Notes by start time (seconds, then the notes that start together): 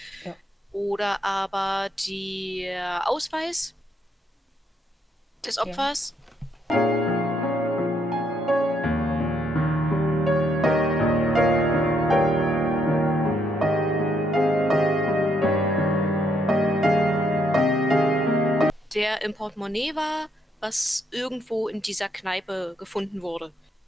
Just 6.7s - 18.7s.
6.71 A#2 G#4 C#5 F5
7.08 F3
7.43 C#4
7.78 F3
8.12 G#5
8.48 C#4 C#5
8.83 D#2
9.20 A#2
9.56 D#3
9.91 G3
10.26 C#5
10.64 D#3 G4 A#4 D#5
11.00 A#1
11.35 A#2 A#4 C#5 F5
11.74 D#3
12.10 G3 A#4 C#5 G5
12.87 D#3
13.25 G#2
13.61 D#3 G4 D#5
13.99 G#3
14.33 C4 G#4 F5
14.70 D#3 G4 D#5
15.08 G3
15.42 G2 G4 C#5
15.78 D#3
16.48 A#3 G4 D#5
16.83 D#3 G#4 F5
17.54 C3 G4 D#5
17.90 D#3 G#4 F5
18.27 A#3
18.61 D#4 G4 D#5